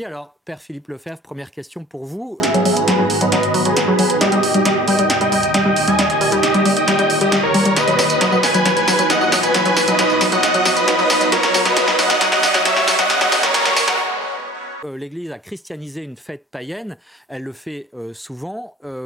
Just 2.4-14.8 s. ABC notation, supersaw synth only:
X:1
M:4/4
L:1/16
Q:1/4=135
K:D#phr
V:1 name="Supersaw synth"
[Ge] [Ge]2 [GB]4 [Bd]4 [GB]2 [GB]3 | [=Gd]3 [Gd]3 [d=g]3 [dg]3 [dg]3 [d^g]- | [dg] [dg]2 [=Gd]4 [d=g]4 [Gd]2 [Ac]3 | [Bd]3 [Bd]3 [Bg]3 [Bg]3 [df]3 [Bg]- |
[Bg] [Bg]2 [Bd]4 [df]4 [Bd]2 [Bd]3 | [Ac]3 [Bd]3 [df]3 [df]3 [ce]3 [df]- | [df] [df]2 [Ac]4 [FA] z8 |]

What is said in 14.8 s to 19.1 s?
L'Église a christianisé une fête païenne. Elle le fait souvent